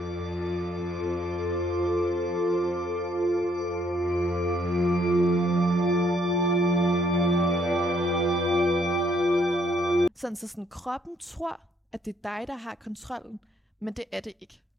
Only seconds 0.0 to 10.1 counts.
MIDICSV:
0, 0, Header, 1, 4, 480
1, 0, Start_track
1, 0, Tempo, 500000
1, 9675, End_track
2, 0, Start_track
2, 0, Title_t, "Synth texture"
2, 0, Program_c, 0, 99
2, 0, Note_on_c, 0, 86, 81
2, 9675, Note_off_c, 0, 86, 0
2, 9675, End_track
3, 0, Start_track
3, 0, Title_t, "Ambient pad"
3, 0, Program_c, 1, 92
3, 0, Note_on_c, 1, 65, 70
3, 0, Note_on_c, 1, 69, 76
3, 0, Note_on_c, 1, 72, 76
3, 3312, Note_on_c, 1, 53, 90
3, 4406, Note_off_c, 1, 72, 0
3, 4563, Note_on_c, 1, 81, 91
3, 4564, Note_on_c, 1, 74, 79
3, 6419, Note_on_c, 1, 79, 78
3, 6704, Note_on_c, 1, 71, 89
3, 7188, Note_off_c, 1, 69, 0
3, 7197, Note_off_c, 1, 81, 0
3, 8879, Note_off_c, 1, 71, 0
3, 8885, Note_off_c, 1, 53, 0
3, 9146, Note_on_c, 1, 69, 77
3, 9675, Note_off_c, 1, 65, 0
3, 9675, Note_off_c, 1, 69, 0
3, 9675, Note_off_c, 1, 74, 0
3, 9675, Note_off_c, 1, 79, 0
3, 9675, End_track
4, 0, Start_track
4, 0, Title_t, "Cello section"
4, 0, Program_c, 2, 48
4, 0, Note_on_c, 2, 41, 83
4, 3268, Note_off_c, 2, 41, 0
4, 3300, Note_on_c, 2, 41, 82
4, 6023, Note_off_c, 2, 41, 0
4, 6072, Note_on_c, 2, 41, 75
4, 8837, Note_off_c, 2, 41, 0
4, 8875, Note_on_c, 2, 41, 67
4, 9675, Note_off_c, 2, 41, 0
4, 9675, End_track
0, 0, End_of_file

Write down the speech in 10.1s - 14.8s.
Sådan så sådan, kroppen tror, at det er dig, der har kontrollen, men det er det ikke.